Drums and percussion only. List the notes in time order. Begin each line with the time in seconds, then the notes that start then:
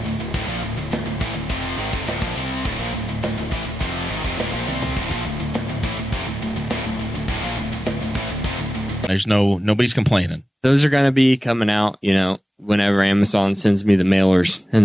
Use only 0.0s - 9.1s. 0.34 kick, crash
0.92 snare, crash
1.21 kick
1.50 kick, crash
1.93 kick
2.08 snare, crash
2.22 kick
2.65 kick, crash
3.23 snare, crash
3.52 kick
3.81 kick, crash
4.24 kick
4.39 snare, crash
4.68 high tom
4.82 floor tom
4.97 kick, crash
5.11 kick
5.54 snare, crash
5.83 kick
6.12 kick, crash
6.70 snare, crash
7.28 kick, crash
7.86 snare, crash
8.15 kick
8.44 kick, crash
9.03 snare, crash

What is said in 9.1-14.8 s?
There's no nobody's complaining. Those are gonna be coming out, you know, whenever Amazon sends me the mailers, and